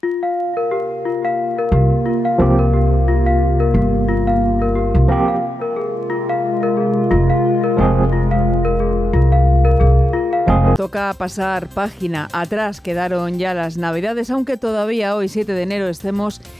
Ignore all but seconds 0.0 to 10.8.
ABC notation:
X:1
M:4/4
L:1/16
Q:"Swing 16ths" 1/4=89
K:Cphr
V:1 name="Celesta"
F f2 B G2 F f2 B G2 F f2 B | G2 F f2 B G2 F f2 B G2 F f | z B A2 F f2 B A2 F f2 B A2 | F f2 B A2 F f2 B A2 F f2 B |]
V:2 name="Tine electric piano"
z12 z2 [F,B,CG]2 | z12 z2 [F,B,CG]2 | z12 z2 [F,A,CA]2 | z12 z2 [F,A,CA]2 |]
V:3 name="Ambient pad"
[C,B,F]16- | [C,B,F]16 | [C,A,F]16- | [C,A,F]16 |]
V:4 name="Upright bass" clef=bass
z8 z2 C,, z3 C,,2- | C,,6 G,,,6- G,,, C,, z2 | z8 z2 F,,, z3 F,,,2- | F,,,6 C,,4 C,, z3 F,,,2 |]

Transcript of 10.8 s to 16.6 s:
Toca pasar página. Atrás quedaron ya las Navidades, aunque todavía hoy, 7 de enero, estemos